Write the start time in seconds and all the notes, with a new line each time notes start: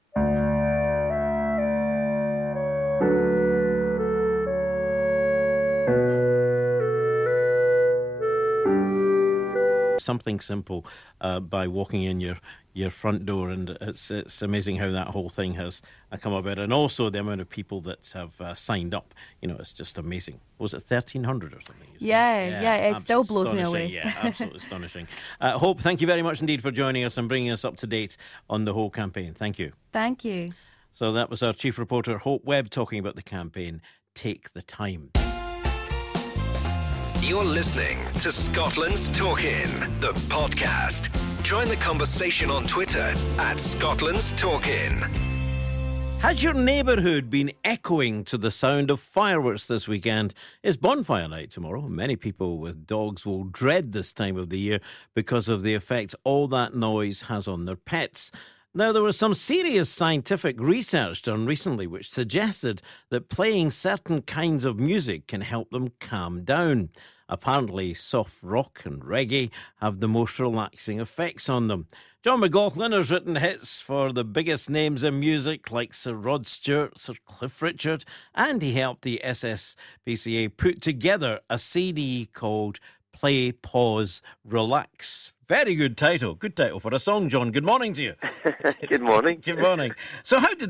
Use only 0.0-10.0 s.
0.15 D2 D5
1.10 E5
1.58 D5
2.55 C#5
3.00 F#3 D4 A4 B4
3.98 A4
4.46 C#5
5.87 B2 B4
6.80 A4
7.26 B4
8.19 A4
8.65 G3 D4 G4
9.55 B4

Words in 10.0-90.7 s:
something simple uh, by walking in your, your front door, and it's it's amazing how that whole thing has uh, come about, and also the amount of people that have uh, signed up. You know, it's just amazing. Was it thirteen hundred or something? Yeah, yeah, yeah, it still blows me away. yeah, absolutely astonishing. Uh, Hope, thank you very much indeed for joining us and bringing us up to date on the whole campaign. Thank you. Thank you. So that was our chief reporter Hope Webb talking about the campaign take the time. You're listening to Scotland's Talk In, the podcast. Join the conversation on Twitter at Scotland's Talk In. Has your neighbourhood been echoing to the sound of fireworks this weekend? It's bonfire night tomorrow. Many people with dogs will dread this time of the year because of the effect all that noise has on their pets. Now, there was some serious scientific research done recently which suggested that playing certain kinds of music can help them calm down. Apparently, soft rock and reggae have the most relaxing effects on them. John McLaughlin has written hits for the biggest names in music like Sir Rod Stewart, Sir Cliff Richard, and he helped the SSPCA put together a CD called Play, Pause, Relax. Very good title. Good title for a song, John. Good morning to you. good morning. good morning. So, how did